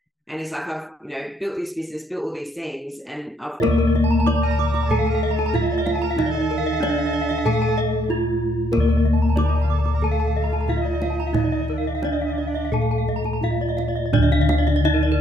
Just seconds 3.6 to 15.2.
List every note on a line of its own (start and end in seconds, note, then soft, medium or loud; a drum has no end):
3.60 4.23 A#2 medium
3.60 4.26 A#3 medium
3.60 4.90 A#3 soft
3.60 5.49 A#4 medium
3.60 3.71 A#4 medium
3.60 kendang high medium
3.60 kendang low medium
3.67 7.43 D2 medium
3.71 3.79 D5 soft
3.78 3.87 A#4 medium
3.87 3.95 D5 medium
3.95 4.03 D#5 soft
3.95 kendang slap soft
4.04 4.11 A5 soft
4.11 4.19 A#5 medium
4.20 4.27 A5 medium
4.26 4.34 D#4 soft
4.26 4.91 D5 medium
4.26 4.35 D6 medium
4.26 kendang high soft
4.35 4.43 A#5 soft
4.42 4.88 A#4 medium
4.42 4.51 A5 medium
4.51 4.59 A#5 medium
4.59 4.67 D6 medium
4.59 kendang slap soft
4.67 4.75 A#5 soft
4.74 4.83 D6 medium
4.74 kendang slap soft
4.83 5.09 A4 medium
4.83 4.91 A#5 medium
4.90 6.18 A3 medium
4.90 5.54 A4 medium
4.90 4.99 A5 medium
4.90 kendang low medium
4.99 5.07 F5 soft
5.07 5.35 A#4 medium
5.07 5.14 A5 medium
5.15 5.23 F5 soft
5.23 5.31 D#5 medium
5.31 5.49 A4 medium
5.31 5.39 A#5 soft
5.39 5.47 A5 medium
5.39 kendang slap soft
5.46 5.61 A#4 medium
5.46 5.54 A#5 medium
5.53 5.61 D#4 soft
5.53 6.18 F4 medium
5.53 5.63 F5 medium
5.53 kendang slap soft
5.53 kendang low soft
5.61 5.67 A4 medium
5.61 5.70 D#5 soft
5.69 5.81 A4 medium
5.69 5.79 D5 soft
5.78 5.91 A#4 medium
5.78 5.86 D#5 medium
5.86 5.94 F5 medium
5.86 kendang high soft
5.90 6.04 A4 medium
5.96 6.03 A5 soft
6.02 6.30 A#4 medium
6.02 6.10 A#5 medium
6.11 6.18 F5 medium
6.17 7.46 D#3 medium
6.17 6.79 D#4 medium
6.17 6.82 D#4 medium
6.17 6.26 D#5 medium
6.17 kendang low medium
6.26 7.80 A4 medium
6.26 6.34 D5 soft
6.35 6.42 D#5 medium
6.41 6.50 D5 soft
6.51 6.58 A#4 soft
6.51 kendang slap soft
6.58 6.66 F5 medium
6.66 6.74 D#5 medium
6.74 6.82 F5 soft
6.80 7.45 D4 medium
6.80 6.88 D#4 soft
6.80 6.90 D5 medium
6.80 kendang high soft
6.90 6.98 D#5 soft
6.98 7.06 F5 medium
7.06 7.14 D#5 medium
7.13 7.21 D5 medium
7.21 7.29 F5 medium
7.29 7.37 D#5 medium
7.29 kendang slap soft
7.38 7.46 F5 medium
7.45 9.33 A#2 medium
7.45 8.74 A3 medium
7.45 8.09 A4 medium
7.45 7.54 A5 medium
7.45 kendang low soft
7.53 7.61 F5 soft
7.62 7.70 A5 medium
7.69 7.77 F5 soft
7.78 7.86 D#5 medium
8.09 8.17 D#4 soft
8.09 8.73 F4 medium
8.72 10.02 A#3 soft
8.72 9.37 A#3 medium
8.72 10.64 A#4 medium
8.72 8.81 A#4 medium
8.72 kendang high soft
8.72 kendang low soft
8.77 12.70 D2 loud
8.77 8.89 D5 soft
8.89 8.97 A#4 soft
8.97 9.05 D5 soft
9.05 9.13 D#5 soft
9.05 kendang slap soft
9.13 9.21 A5 soft
9.22 9.30 A#5 soft
9.29 9.37 A5 soft
9.35 9.50 D4 soft
9.35 9.46 D#4 soft
9.35 10.02 D5 soft
9.35 9.46 D6 medium
9.35 kendang high soft
9.46 9.61 D#4 medium
9.46 9.54 A#5 soft
9.55 9.62 A5 soft
9.61 9.73 F4 soft
9.61 9.70 A#5 soft
9.70 9.81 A4 medium
9.70 9.78 D6 soft
9.79 9.93 A4 medium
9.79 9.86 A#5 soft
9.85 9.94 D6 soft
9.85 kendang slap soft
9.94 10.06 A#4 medium
9.94 10.03 A#5 soft
10.02 11.36 A3 soft
10.02 10.68 A4 soft
10.02 10.11 A5 medium
10.02 kendang low soft
10.06 10.43 A4 medium
10.11 10.19 F5 soft
10.20 10.28 A5 soft
10.28 10.36 F5 soft
10.37 10.44 D#5 soft
10.41 10.80 F4 soft
10.41 10.52 A#5 soft
10.52 10.61 A5 soft
10.52 kendang slap soft
10.61 10.69 A#5 soft
10.68 10.76 D#4 soft
10.68 11.36 F4 medium
10.68 10.77 F5 soft
10.68 kendang slap soft
10.68 kendang low soft
10.77 11.72 D#4 medium
10.77 10.85 D#5 soft
10.85 10.93 D5 soft
10.94 11.02 D#5 soft
11.02 11.11 F5 soft
11.02 kendang high soft
11.10 11.19 A5 soft
11.20 11.28 A#5 soft
11.27 11.35 F5 soft
11.33 12.72 D#3 soft
11.33 12.02 D#4 soft
11.33 12.02 D#4 medium
11.33 11.44 D#5 soft
11.33 kendang high soft
11.33 kendang low medium
11.44 11.53 D5 soft
11.52 11.61 D#5 soft
11.52 kendang slap soft
11.62 11.70 D5 soft
11.68 11.77 D4 soft
11.68 11.78 A#4 soft
11.68 kendang slap soft
11.78 11.86 D#4 soft
11.78 11.86 F5 soft
11.86 11.93 D4 soft
11.86 11.95 D#5 soft
11.95 12.01 D#4 soft
11.95 12.03 F5 soft
12.02 12.08 D4 soft
12.02 12.72 D4 medium
12.02 12.11 D#4 soft
12.02 12.12 D5 medium
12.02 kendang slap soft
12.02 kendang high soft
12.10 12.16 D#4 soft
12.10 12.21 D#5 soft
12.17 12.24 D4 soft
12.21 12.31 D#4 soft
12.21 12.29 F5 soft
12.30 12.39 D4 soft
12.30 12.38 D#5 soft
12.38 12.46 D#4 soft
12.38 12.46 D5 soft
12.38 kendang slap soft
12.47 12.71 D4 medium
12.47 12.55 F5 soft
12.55 12.63 D#5 soft
12.55 kendang slap soft
12.65 12.73 F5 soft
12.72 14.80 A#2 medium
12.72 14.13 A3 soft
12.72 13.42 A4 soft
12.72 12.82 A5 soft
12.72 kendang low soft
12.82 12.90 F5 soft
12.91 12.99 A5 soft
12.98 13.07 F5 soft
13.08 13.16 D#5 soft
13.08 kendang slap soft
13.08 kendang low soft
13.16 13.25 A#5 soft
13.24 13.34 A5 soft
13.24 kendang slap soft
13.33 13.42 A#5 soft
13.41 13.49 D#4 soft
13.41 14.13 F4 soft
13.41 13.52 F5 medium
13.41 kendang slap soft
13.41 kendang low soft
13.51 13.59 D#5 soft
13.61 13.69 D5 soft
13.69 13.77 D#5 soft
13.77 13.86 F5 soft
13.77 kendang slap soft
13.77 kendang high soft
13.88 13.96 D5 soft
13.96 14.04 D#5 soft
14.06 14.13 D5 soft
14.13 15.21 D3 medium
14.13 15.21 D4 medium
14.13 14.84 D4 medium
14.13 14.22 D5 medium
14.13 kendang low medium
14.18 15.21 D2 loud
14.23 14.31 D#5 medium
14.31 14.40 F5 medium
14.31 kendang slap soft
14.41 14.49 D#5 medium
14.49 14.58 F5 medium
14.49 kendang high medium
14.58 14.67 D5 medium
14.67 14.76 D#5 medium
14.67 kendang slap soft
14.76 14.85 D5 medium
14.84 14.92 D#4 soft
14.84 15.21 D#4 medium
14.84 14.94 D#5 loud
14.94 15.03 A#4 medium
15.03 15.11 D5 medium
15.12 15.20 A#4 medium